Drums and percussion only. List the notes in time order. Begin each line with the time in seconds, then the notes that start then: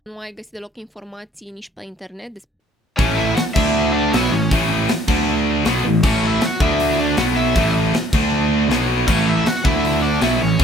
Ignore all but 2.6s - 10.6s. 2.99 kick, open hi-hat
3.37 snare, open hi-hat
3.56 kick, crash
4.13 snare, open hi-hat
4.51 kick, open hi-hat
4.89 snare, open hi-hat
5.08 kick, crash
5.65 snare, open hi-hat
6.03 kick, crash
6.41 snare, open hi-hat
6.60 kick
6.80 open hi-hat
7.17 snare, open hi-hat
7.56 kick, open hi-hat
7.94 snare, open hi-hat
8.13 kick, crash
8.71 snare, open hi-hat
9.08 kick, crash
9.46 snare, open hi-hat
9.65 kick
9.85 open hi-hat
10.21 snare, open hi-hat
10.59 kick, open hi-hat